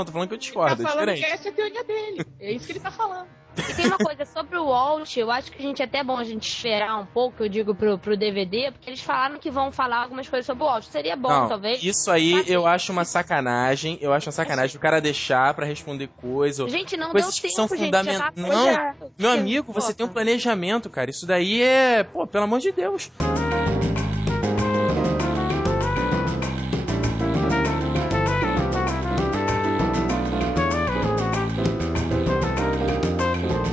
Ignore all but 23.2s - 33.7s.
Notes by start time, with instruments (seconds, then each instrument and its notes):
23.20 picked electric bass D#2, upright piano G#3 C4 C#4 F4, trumpet G#4, high conga, short guiro, maracas
23.35 trumpet A#4, low bongo, high timbale, long guiro, maracas
23.45 low bongo
23.51 upright piano G3 A#3 C#4 F4, high conga, high timbale, claves, maracas
23.66 picked electric bass G#1, upright piano G3 A#3 C#4 G4, low bongo, high conga, low timbale, short guiro, maracas
23.76 low bongo
23.81 high conga, high timbale, short guiro, maracas
23.86 low bongo
23.96 high bongo, high conga, high timbale, long guiro, claves, maracas
24.12 high bongo, high conga, high timbale, maracas
24.27 trumpet A#4, high bongo, high conga, low timbale, short guiro, maracas
24.43 picked electric bass G#2, upright piano G3 A#3 C4 D#4, trumpet G4, high bongo, high conga, high timbale, short guiro, maracas
24.58 trumpet C5, high bongo, high conga, low conga, high timbale, long guiro, claves, maracas
24.73 upright piano G3 A#3 C4 D#4, high bongo, high conga, high timbale, maracas
24.88 picked electric bass D2, high bongo, low bongo, high conga, low timbale, short guiro, maracas
24.96 upright piano G3 A#3 C4 D#4
25.04 upright piano G3 A#3 C4 D#4, high conga, high timbale, short guiro, maracas
25.19 upright piano F3 A3 C4 E4, trumpet F4, high bongo, high conga, high timbale, long guiro, claves, maracas
25.35 trumpet F#4, high bongo, high conga, high timbale, maracas
25.50 upright piano F3 A3 C4 E4, trumpet G4, high bongo, high conga, high timbale, low timbale, short guiro, claves, maracas
25.65 picked electric bass G1, upright piano F3 A3 C4 G4, trumpet A4, high bongo, high conga, short guiro, maracas
25.81 trumpet B4, high bongo, high conga, high timbale, long guiro, maracas
25.96 picked electric bass B1, upright piano F3 A3 B3 D4, high bongo, high conga, high timbale, claves, maracas
26.11 picked electric bass C2, upright piano F3 A3 B3 E4, high bongo, low bongo, high conga, low timbale, short guiro, maracas
26.27 high conga, high timbale, short guiro, maracas
26.42 high bongo, high timbale, long guiro, claves, maracas
26.58 high bongo, high conga, high timbale, maracas
26.73 high bongo, high conga, low timbale, short guiro, maracas
26.88 picked electric bass A1, upright piano G3 A3 D4 E4, high bongo, high conga, high timbale, short guiro, maracas
27.03 high bongo, high conga, low conga, high timbale, long guiro, claves, maracas
27.19 upright piano G3 A#3 C#4 E4, trumpet E4, high bongo, high conga, high timbale, maracas
27.34 picked electric bass D2, trumpet G4, high bongo, low bongo, high conga, low timbale, short guiro, maracas
27.42 upright piano G3 A#3 C#4 E4
27.49 upright piano G3 A#3 C#4 E4, trumpet A#4, high conga, high timbale, short guiro, maracas
27.65 upright piano F3 A3 C4 E4, trumpet A4, high bongo, high conga, high timbale, long guiro, claves, maracas
27.80 trumpet C4, high bongo, high conga, high timbale, maracas
27.95 upright piano F3 A3 C4 F4, trumpet E4, high bongo, high conga, high timbale, low timbale, short guiro, claves, maracas
28.10 picked electric bass G1, upright piano F3 A3 C4 E4, trumpet A4, high bongo, high conga, short guiro, maracas
28.26 trumpet B4, high bongo, high conga, high timbale, long guiro, maracas
28.41 picked electric bass B1, upright piano F3 A3 B3 D4, trumpet A4, high bongo, high conga, high timbale, claves, maracas
28.56 picked electric bass C2, upright piano F3 A3 B3 F4, trumpet G4, high bongo, low bongo, high conga, short guiro, maracas
28.72 trumpet F#4, low timbale, short guiro, maracas
28.87 trumpet E4, high bongo, high conga, high timbale, long guiro, claves, maracas
29.02 trumpet F4, high bongo, high conga, high timbale, maracas
29.10 upright piano G3 B3 D4 E4
29.17 trumpet G4, high bongo, high conga, low timbale, short guiro, maracas
29.33 picked electric bass G2, trumpet A4, high bongo, high conga, high timbale, short guiro, maracas
29.48 high bongo, high conga, low conga, high timbale, long guiro, claves, maracas
29.64 upright piano G3 B3 D4 E4, high bongo, high conga, high timbale, maracas
29.79 picked electric bass B1, upright piano G3 B3 D4 E4, high bongo, low bongo, high conga, low timbale, short guiro, maracas
29.94 upright piano G3 B3 D4 E4, high conga, high timbale, short guiro, maracas
30.09 upright piano A3 B3 D4 F4, high bongo, high conga, high timbale, long guiro, claves, maracas
30.25 high bongo, high conga, high timbale, maracas
30.32 upright piano A3 B3 D4 F4
30.40 upright piano A3 B3 D4 F4, high bongo, high conga, high timbale, low timbale, short guiro, claves, maracas
30.56 picked electric bass E2, trumpet C#5, high bongo, high conga, short guiro, maracas
30.71 trumpet D5, high bongo, high conga, high timbale, long guiro, maracas
30.87 picked electric bass B1, trumpet B4, high bongo, high conga, high timbale, claves, maracas
30.94 upright piano B3 C4 D4 G#4
31.02 picked electric bass A1, upright piano B3 C4 D4 G#4, trumpet G#4, high bongo, low bongo, high conga, low timbale, short guiro, maracas
31.18 trumpet F#4, high timbale, short guiro, maracas
31.33 trumpet G4, high bongo, high conga, high timbale, long guiro, claves, maracas
31.48 high bongo, high conga, high timbale, maracas
31.57 upright piano B3 C4 E4 G4
31.64 high bongo, high conga, low timbale, short guiro, maracas
31.80 picked electric bass E2, high bongo, high conga, high timbale, short guiro, maracas
31.95 high bongo, high conga, low conga, high timbale, long guiro, claves, maracas
32.10 upright piano B3 C4 E4 G4, high bongo, high conga, low conga, high timbale, maracas
32.26 picked electric bass C2, upright piano B3 C4 E4 G4, trumpet C5, high bongo, low bongo, high conga, low timbale, short guiro, maracas
32.41 upright piano B3 C4 E4 A4, trumpet A4, high conga, high timbale, short guiro, maracas
32.57 upright piano A#3 D4 D#4 G4, trumpet A#4, high bongo, high conga, high timbale, long guiro, claves, maracas
32.73 high bongo, high conga, high timbale, maracas
32.80 upright piano A#3 D4 D#4 G4
32.88 upright piano A#3 D4 D#4 G4, high bongo, high conga, high timbale, low timbale, short guiro, claves, maracas
33.03 picked electric bass F2, high conga, short guiro, maracas
33.18 trumpet C5, high bongo, high conga, high timbale, long guiro, maracas
33.34 trumpet A4, high bongo, high conga, high timbale, claves, maracas
33.42 upright piano A3 C4 D#4 F#4
33.49 picked electric bass A#1, upright piano A3 C4 D#4 A4, trumpet C5, high bongo, low bongo, high conga, low timbale, short guiro, maracas
33.64 high conga, high timbale, short guiro, maracas